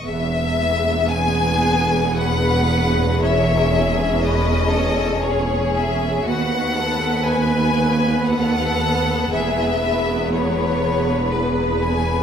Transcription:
<<
  \new Staff \with { instrumentName = "Violin section" } { \time 3/4 \key e \major \tempo 4 = 59 e''4 gis''4 fis''4 | e''4 dis''4 cis''8 e''8 | fis''4 gis''4 fis''4 | e''4 cis''4 b'8 gis''8 | }
  \new Staff \with { instrumentName = "Violin section" } { \time 3/4 \key e \major r4 gis'4 b'4 | cis''8 gis'8 b'8 a'8 gis'4 | fis'8 a'8 b'4 a'4 | gis'8 b'2~ b'8 | }
  \new Staff \with { instrumentName = "Viola section" } { \time 3/4 \key e \major << { gis'2.~ | gis'2. | b'2. | gis'2. | } \\ { b2. | cis'2. | b2.~ | b2. | } >> }
  \new Staff \with { instrumentName = "Cello section" } { \clef bass \time 3/4 \key e \major e,2.~ | e,2. | dis,2. | e,2. | }
  \new Staff \with { instrumentName = "Double bass section" } { \clef bass \time 3/4 \key e \major e,,2.~ | e,,2. | dis,2. | e,,2. | }
>>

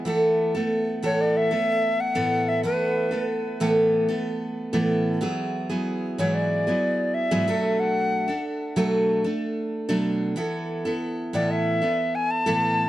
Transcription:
<<
  \new Staff \with { instrumentName = "Recorder" } { \time 4/4 \key b \dorian \tempo 4 = 93 r4. cis''16 d''16 e''4 fis''8. e''16 | b'4 r2. | r4. cis''16 d''4~ d''16 e''4 | fis''4 r2. |
r4. d''16 e''4 gis''16 a''4 | }
  \new Staff \with { instrumentName = "Steel-string acoustic guitar" } { \time 4/4 \key b \dorian <e a b a'>8. <a b a'>8. <a, e a b a'>8. <a b a'>4 <a, e a b a'>8. | <e a b a'>8. <a b a'>8. <a, e a b a'>8. <a b a'>4 <a, e a b a'>8. | <fis b e' gis'>8. <fis b e' gis'>8. <gis, e fis b e' gis'>8. <fis b e' gis'>4 <gis, e fis b e' gis'>16 <b, fis a d' a'>8~ | <b, fis a d' a'>8. <a d' a'>8. <b, fis a d' a'>8. <a d' a'>4 <b, fis a d' a'>8. |
<e b e' a'>8. <b e' a'>8. <a, e b e' a'>8. <b e' a'>4 <a, e b e' a'>8. | }
>>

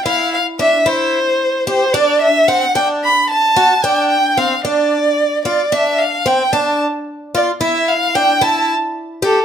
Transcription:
<<
  \new Staff \with { instrumentName = "Violin" } { \time 7/8 \key d \dorian \tempo 4 = 111 f''8 f''8 e''8 c''4. c''8 | d''8 e''8 fis''8 g''8 b''8 a''4 | g''8 g''8 f''8 d''4. d''8 | e''8 f''8 g''8 a''8 r4 d''8 |
e''8 f''8 g''8 a''8 r4 a'8 | }
  \new Staff \with { instrumentName = "Twelve-string acoustic guitar" } { \time 7/8 \key d \dorian e'4 d'8 e'4 r8 g'8 | d'4 c'8 d'4 r8 fis'8 | d'4 c'8 d'4 r8 f'8 | d'4 c'8 d'4 r8 f'8 |
e'4 d'8 e'4 r8 g'8 | }
>>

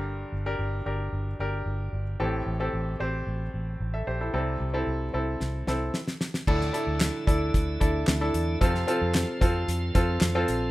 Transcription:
<<
  \new Staff \with { instrumentName = "Upright piano" } { \time 4/4 \key d \minor \tempo 4 = 112 << { r1 | r2. r16 <a' e''>16 <g' c''>16 <e' a'>16~ | <e' a'>16 r2. r8. | r1 |
r1 | } \\ { <d' g' bes'>8 r16 <d' g' bes'>8 r16 <d' g' bes'>8. r16 <d' g' bes'>4~ <d' g' bes'>16 r16 | <c' g' a'>8 r16 <c' g' a'>8 r16 <c' g' c''>8. r4. r16 | <c' e' a'>8 r16 <c' e' a'>8 r16 <c' e' a'>8. r16 <c' e' a'>8 r4 | <d' e' a'>8 <d' e' a'>8. r16 <d' e' a'>8. r16 <d' e' a'>8 r16 <d' e' a'>8 r16 |
<c' f' a'>8 <c' f' a'>8. r16 <c' f' a'>8. r16 <c' f' a'>8 r16 <c' f' a'>8 r16 | } >> }
  \new Staff \with { instrumentName = "Upright piano" } { \clef bass \time 4/4 \key d \minor <g, d>4 r2. | <a, e>4. r2 r8 | <c g>4. r2 r8 | a,4. r2 r8 |
c4. r2 r8 | }
  \new Staff \with { instrumentName = "Tonewheel organ" } { \time 4/4 \key d \minor r1 | r1 | r1 | <d a e'>1 |
<f c' a'>1 | }
  \new Staff \with { instrumentName = "Fingered electric bass" } { \clef bass \time 4/4 \key d \minor g,,8 g,,8 g,,8 g,,8 g,,8 g,,8 g,,8 g,,8 | a,,8 a,,8 a,,8 a,,8 a,,8 a,,8 a,,8 bes,,8 | c,8 c,8 c,8 c,8 c,8 c,8 r4 | d,8 r16 d,8 r16 d,8 d,8 d,8 d,8 e,8 |
f,8 r16 f,8 r16 f,8 f,8 f,8 f,8 bes,,8 | }
  \new DrumStaff \with { instrumentName = "Drums" } \drummode { \time 4/4 r4 r4 r4 r4 | r4 r4 r4 r4 | r4 r4 sn8 sn8 sn16 sn16 sn16 sn16 | <cymc bd>16 sn16 hh8 <hc hh sn>8 <hh bd>8 <hh bd>8 <hh bd>8 <hc hh sn>8 hh8 |
<hh bd>16 sn16 hh8 <hc hh sn>8 <hh bd>8 hh8 <hh bd>8 <hc hh sn>8 hh8 | }
>>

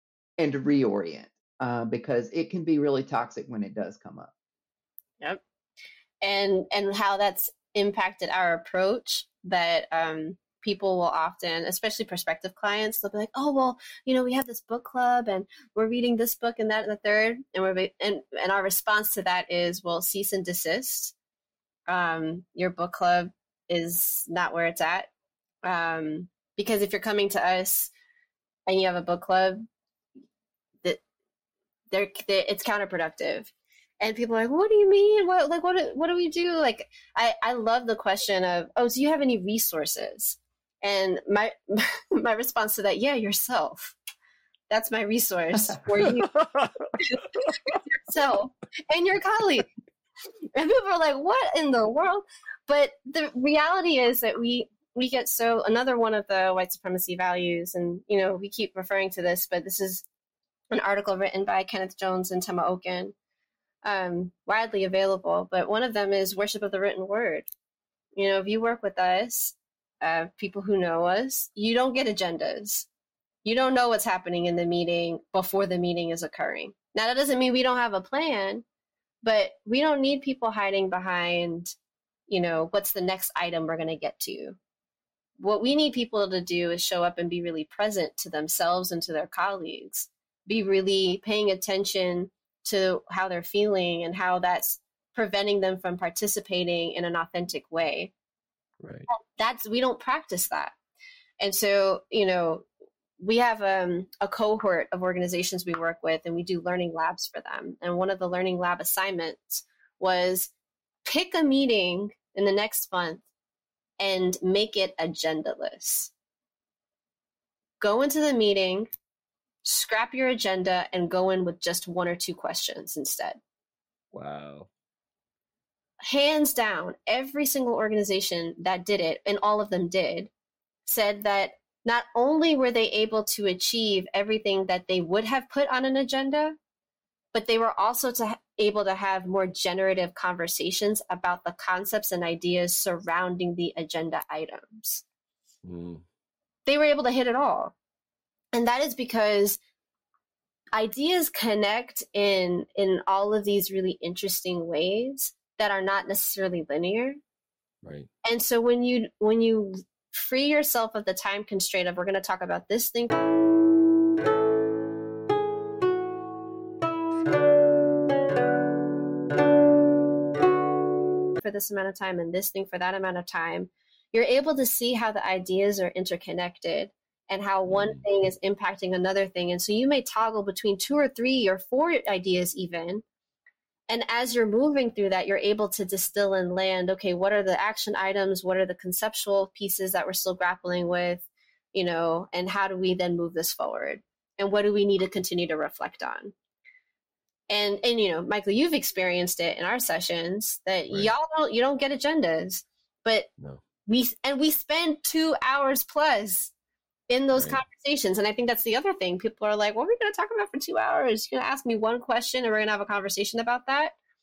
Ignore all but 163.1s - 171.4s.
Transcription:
<<
  \new Staff \with { instrumentName = "Lute" } { \time 4/4 \key a \major \tempo 4 = 58 e'4 a'4 gis'8 fis'4 e'8 | d'8. cis'16 b4 d'4 fis'4 | }
  \new Staff \with { instrumentName = "Lute" } { \clef bass \time 4/4 \key a \major <a, e cis'>4 <a, e cis'>2. | <d fis b>4 <d fis>4 <d fis b>4 <d fis b>4 | }
>>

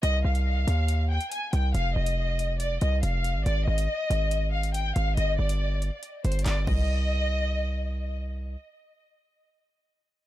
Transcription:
<<
  \new Staff \with { instrumentName = "Violin section" } { \time 4/4 \key c \minor \tempo 4 = 140 ees''8 f''2 g''8 aes''8 g''8 | f''8 ees''4. d''8 ees''8 f''4 | d''8 ees''2 f''8 g''8 f''8 | ees''8 d''4. r8 c''8 d''8 ees''8~ |
ees''2. r4 | r1 | }
  \new Staff \with { instrumentName = "808-style bass" } { \clef bass \time 4/4 \key c \minor c,8 c,4 ees,4~ ees,16 r8. c,8 | f,,8 f,,2 c,8 f,,8. aes,,16 | aes,,8 aes,,8 r8 aes,,2 aes,,8 | g,,8 g,,4~ g,,16 r8. g,,8 g,,8 c,8~ |
c,1 | r1 | }
  \new DrumStaff \with { instrumentName = "Drums" } \drummode { \time 4/4 hh8. hh16 r8 hh8 hh8. hh16 hh8 hh8 | hh8. hh16 r8 hh8 hh8 hh8 hh8 hh8 | hh8. hh16 r8 hh8 hh8. hh16 hh8 hh8 | hh8. hh16 r8 hh8 \tuplet 3/2 { hh16 r16 r16 hh16 hh16 hh16 } <hc hh>8 <cymc bd>8 |
r4 r4 r4 r4 | r4 r4 r4 r4 | }
>>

